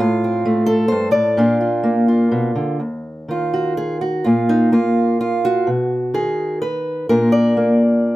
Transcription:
0.00 A2 F4
0.24 C4
0.45 A3
0.66 A4
0.88 G2 C5
1.12 A2 D5
1.37 A#2 D4 F4
1.61 F4
1.83 A#3
2.08 F4
2.31 B2
2.55 D3
2.80 D#2
3.28 D#3 F4
3.54 F#4
3.77 G#4
4.01 F#4
4.24 A#2 A#3 F4
4.49 D#4
4.72 A#3 F4
5.21 F4
5.45 F#4
5.67 B2
6.14 D#3 G#4
6.62 B4
7.09 A#2 A#3 D4 F4 A#4
7.32 D5
7.57 A#3

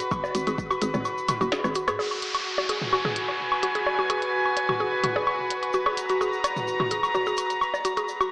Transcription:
Already playing: F#4 B4 B5
0.00 closed hi-hat, shaker
0.11 kick, low woodblock, shaker
0.24 high bongo, shaker
0.35 G#1 F#4, closed hi-hat, shaker
0.47 G#1 G#4, closed hi-hat, low woodblock, shaker
0.58 kick, shaker
0.71 F#4, low woodblock, shaker
0.82 G#1 G#4, closed hi-hat, shaker
0.94 G#1, mid tom, high bongo, shaker
1.05 low woodblock, shaker
1.18 shaker
1.28 closed hi-hat, mid tom, low woodblock, shaker
1.41 F#1 F#4, shaker
1.52 G#4, cross-stick, snare, high bongo, shaker
1.64 G#1, cross-stick, low woodblock, shaker
1.75 F#4, closed hi-hat, shaker
1.88 G#2 G#4, cross-stick, closed hi-hat, low woodblock, shaker
1.99 F#4 G#4, high bongo, downlifter
2.11 low woodblock
2.22 closed hi-hat
2.35 closed hi-hat, low woodblock
2.58 F#4, high bongo
2.69 G#4 G#5, closed hi-hat, low woodblock
2.73 B4
2.81 mid tom
2.93 F#4, low woodblock
3.05 G#4, mid tom
3.16 closed hi-hat
3.28 high bongo, low woodblock
3.52 low woodblock
3.63 F#4, closed hi-hat
3.75 G#4, closed hi-hat
3.86 high bongo, low woodblock
3.99 F#4
4.10 G#4, closed hi-hat, low woodblock
4.22 closed hi-hat
4.46 low woodblock
4.57 closed hi-hat, high bongo
4.69 F#4, mid tom, low woodblock
4.80 G#4
5.04 F#4, closed hi-hat, mid tom, low woodblock
5.16 G#4, high bongo
5.27 low woodblock
5.50 closed hi-hat
5.63 closed hi-hat, low woodblock
5.73 F#4, shaker
5.86 G#4, high bongo, low woodblock
5.95 A#5, closed hi-hat, shaker
6.09 F#4, closed hi-hat, shaker
6.21 G#4, low woodblock, shaker
6.33 shaker
6.44 closed hi-hat, high bongo, low woodblock, shaker
6.56 mid tom, shaker
6.67 shaker
6.80 F#4, mid tom, low woodblock
6.91 G#4, closed hi-hat, shaker
7.03 low woodblock, shaker
7.14 F#4, high bongo, shaker
7.26 G#4, shaker
7.37 closed hi-hat, low woodblock, shaker
7.50 closed hi-hat, shaker
7.61 low woodblock, shaker
7.74 high bongo, shaker
7.85 F#4, closed hi-hat, shaker
7.97 G#4, closed hi-hat, low woodblock, shaker
8.08 shaker
8.21 F#4, low woodblock, shaker

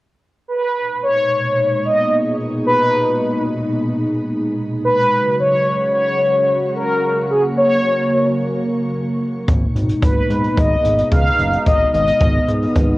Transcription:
0.48 B4
0.76 A#2 B2 G#3 D#4
1.03 C#5
1.85 D#5
2.66 B4
4.85 B4
5.12 C#3 F#3 F#4
5.39 C#5
5.94 C#5
6.75 A#4
7.30 A#3 G#4
7.57 C#5
9.48 G#1 A#2 B2 G#3 D#4, kick, closed hi-hat
9.75 G#1, closed hi-hat
9.89 closed hi-hat
10.03 G#1 B4, kick, closed hi-hat
10.30 G#2, closed hi-hat
10.44 closed hi-hat
10.57 G#1 D#5, kick, closed hi-hat
10.84 G#1, closed hi-hat
10.98 closed hi-hat
11.12 C#2 F5, kick, closed hi-hat
11.39 F#1, closed hi-hat
11.53 closed hi-hat
11.66 G#1 B3 D#5, kick, closed hi-hat
11.94 G#1 D#5, closed hi-hat
12.07 closed hi-hat
12.21 G#1, kick, closed hi-hat
12.48 G#2, closed hi-hat
12.62 closed hi-hat
12.75 G#1, kick, closed hi-hat

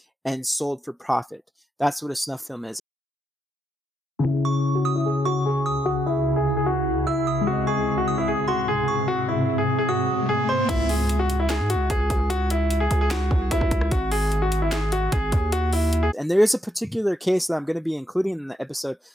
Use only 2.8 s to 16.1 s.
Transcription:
4.19 C#3 C#4
4.25 C#2 C#3 E4 G#4
4.31 G#4
4.45 G#4 C#6
4.75 F#4
4.85 D#6
4.95 E4
5.05 G#4
5.25 F#4 C#6
5.46 G#4
5.66 D#6
5.85 F#4
6.06 E4
6.36 G#4
6.57 G#4
6.66 F#4
7.07 E4 E6
7.27 D#6
7.41 G#3 G#4
7.47 G#2 C3 C4 F#4
7.53 D#5
7.67 G#4 C#6
7.98 F#4
8.08 D#6
8.18 E4
8.28 G#4
8.48 F#4 C6
8.68 G#4
8.88 C#6
9.08 F#4, riser
9.28 E4
9.58 G#4
9.78 G#4
9.89 F#4 D#6
10.29 G#4
10.49 C5 C6
10.69 C#2 E4, kick, closed hi-hat, crash
10.89 G#4, open hi-hat
11.09 closed hi-hat
11.19 F#4
11.30 closed hi-hat
11.39 E4
11.50 G#4, snare, clap, closed hi-hat
11.60 G#2
11.70 F#4, closed hi-hat
11.75 C#2
11.90 C#2 G#4, kick, closed hi-hat
12.10 C#2, kick, closed hi-hat
12.30 F#4, closed hi-hat
12.50 E4, closed hi-hat
12.70 closed hi-hat
12.80 G#4
12.91 C#2, closed hi-hat
13.01 G#4
13.11 F#4, snare, clap, closed hi-hat
13.31 C2, kick
13.51 C#2 E4, kick, closed hi-hat
13.61 C#2, kick
13.71 C#2, kick, closed hi-hat
13.81 cross-stick
13.91 G#1 F#4, kick, closed hi-hat
14.11 G#4, open hi-hat
14.32 closed hi-hat
14.42 F#4
14.52 closed hi-hat
14.62 E4
14.72 G#4, snare, clap, closed hi-hat
14.92 F#4, closed hi-hat
15.12 G#1 G#4, kick, closed hi-hat
15.32 D#2, kick, closed hi-hat
15.52 F#4, closed hi-hat
15.73 E4, open hi-hat
15.93 closed hi-hat
16.03 G#4

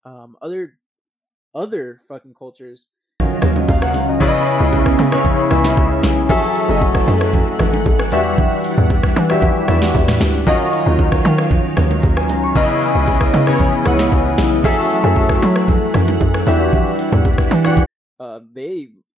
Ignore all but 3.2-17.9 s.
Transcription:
Already playing: C#3 D#3 F#3 C#4 F4 F#4 D#5 F5
3.30 shaker
3.42 D#2, cross-stick, open hi-hat, low conga, shaker
3.56 D#5, low bongo, shaker
3.68 D#2 F5, kick, high bongo, shaker
3.82 F#5, cross-stick, shaker
3.94 C#2, open hi-hat, high bongo, low bongo, shaker
4.08 D#5, shaker
4.20 C#3 B3 C#4 E4 B4 D5, kick, low conga, shaker
4.28 D#5
4.34 shaker
4.47 open hi-hat, shaker
4.60 C#2, shaker
4.73 kick, high bongo, shaker
4.86 kick, cross-stick, shaker
4.99 C#3, open hi-hat, low bongo, shaker
5.12 C#3 C#4 E4 B4 C#5, cross-stick, shaker
5.25 kick, low conga, shaker
5.38 shaker
5.51 C#2 C#3 C#4 E4 B4 E5, cross-stick, open hi-hat, low conga, shaker
5.65 snare, low bongo, shaker
5.77 C#2, kick, high bongo, shaker
5.91 shaker
6.03 B1, snare, open hi-hat, high bongo, low bongo, shaker
6.17 shaker
6.29 E3 F#3 A3 C#4 G#4 A4 E5 F#5, kick, low conga, shaker
6.43 shaker
6.55 open hi-hat, shaker
6.69 F#1 F#3 C#4 G#4 A4 D#5, shaker
6.81 kick, high bongo, shaker
6.95 kick, cross-stick, shaker
7.08 F#2, open hi-hat, low bongo, shaker
7.21 cross-stick, shaker
7.33 kick, low conga, shaker
7.47 shaker
7.59 A1, cross-stick, open hi-hat, low conga, shaker
7.73 low bongo, shaker
7.86 A1, kick, high bongo, shaker
7.99 cross-stick, shaker
8.12 E2 E3 G3 D4 F#4 G4 E5, open hi-hat, high bongo, low bongo, shaker
8.25 shaker
8.38 kick, low conga, shaker
8.51 shaker
8.64 open hi-hat, shaker
8.78 E2, mid tom, shaker
8.90 kick, high bongo, shaker
9.03 kick, cross-stick, shaker
9.16 E3, open hi-hat, low bongo, shaker
9.30 E3 D4 F#4 G4 E5, cross-stick, shaker
9.42 kick, low conga, shaker
9.56 shaker
9.68 E2 E3 D4 F#4 G4 E5, cross-stick, open hi-hat, low conga, shaker
9.82 snare, low bongo, shaker
9.95 E2, kick, high bongo, shaker
10.08 cross-stick, snare, mid tom, shaker
10.21 D2, snare, open hi-hat, high bongo, low bongo, shaker
10.34 high bongo, shaker
10.47 D#3 F#3 C#4 F4 F#4 D#5 F5, kick, low conga, shaker
10.60 shaker
10.73 open hi-hat, shaker
10.86 D#2 D#3 C#4 F4 F#4 D#5, shaker
10.99 kick, high bongo, shaker
11.12 kick, cross-stick, shaker
11.25 D#3, open hi-hat, low bongo, shaker
11.38 cross-stick, shaker
11.51 kick, low conga, shaker
11.65 shaker
11.77 D#2, cross-stick, open hi-hat, low conga, shaker
11.91 low bongo, shaker
12.03 D#2, kick, high bongo, shaker
12.17 G#5, cross-stick, shaker
12.29 C#2 A#5, open hi-hat, high bongo, low bongo, shaker
12.43 C#6, shaker
12.55 C#3 E3 B3 C#4 D#4 B4 D#5, kick, low conga, shaker
12.62 E4
12.69 shaker
12.82 open hi-hat, shaker
12.95 C#2, shaker
13.07 kick, high bongo, shaker
13.21 kick, cross-stick, shaker
13.34 C#3, open hi-hat, low bongo, shaker
13.47 C#3 C#4 E4 B4 C#5, cross-stick, shaker
13.59 kick, low conga, shaker
13.73 shaker
13.85 C#2 C#3 C#4 E4 B4 F#5, cross-stick, open hi-hat, low conga, shaker
13.99 snare, low bongo, shaker
14.12 C#2, kick, high bongo, shaker
14.25 shaker
14.38 B1, snare, open hi-hat, high bongo, low bongo, shaker
14.51 shaker
14.64 F#3 A3 C#4 G#4 A4 E5 F#5, kick, low conga, shaker
14.77 shaker
14.90 open hi-hat, shaker
15.04 F#2 F#3 C#4 G#4 A4 E5, shaker
15.16 kick, high bongo, shaker
15.29 kick, cross-stick, shaker
15.42 F#3, open hi-hat, low bongo, shaker
15.56 cross-stick, shaker
15.68 kick, low conga, shaker
15.82 shaker
15.94 F#2, cross-stick, open hi-hat, low conga, shaker
16.08 low bongo, shaker
16.21 F#2, kick, high bongo, shaker
16.34 cross-stick, shaker
16.47 E2 E3 G3 D4 F#4 G4 E5, open hi-hat, high bongo, low bongo, shaker
16.60 shaker
16.73 kick, low conga, shaker
16.86 shaker
16.99 open hi-hat, shaker
17.12 E2, mid tom, low bongo, shaker
17.25 kick, high bongo, shaker
17.38 kick, cross-stick, shaker
17.51 E3, open hi-hat, low bongo, shaker
17.65 E3 D4 F#4 G4 F#5, cross-stick, shaker
17.77 kick, low conga, shaker

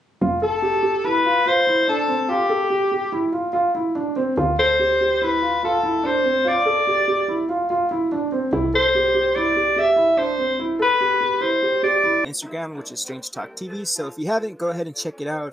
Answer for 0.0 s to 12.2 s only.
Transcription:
0.21 F1 F4
0.42 A4
0.62 G4
0.83 G4
1.04 E4 B4
1.25 F4
1.46 F4 C5
1.67 E4
1.88 D4 A4
2.08 C4
2.28 F4 G4
2.49 A4
2.70 G4
2.91 G4
3.12 E4
3.32 F4
3.53 F4
3.75 E4
3.95 D4
4.16 C4
4.37 D2 F4
4.59 A4 C5
4.79 G4
5.01 G4
5.22 E4 B4
5.42 F4
5.63 F4 A4
5.83 E4
6.03 D4 C5
6.24 C4
6.45 F4 D5
6.66 A4
6.87 G4
7.08 G4
7.28 E4
7.49 F4
7.70 F4
7.91 E4
8.12 D4
8.32 C4
8.53 C2 E4
8.74 A4 C5
8.95 G4
9.14 G4
9.35 E4 D5
9.56 G4
9.76 G4 E5
9.96 E4
10.17 D4 C5
10.38 C4
10.59 E4
10.79 A4 B4
11.00 G4
11.41 E4 C5
11.62 G4
11.83 G4 D5
12.04 E4

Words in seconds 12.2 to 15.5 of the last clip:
Instagram, which is Strange Talk TV. So if you haven't, go ahead and check it out.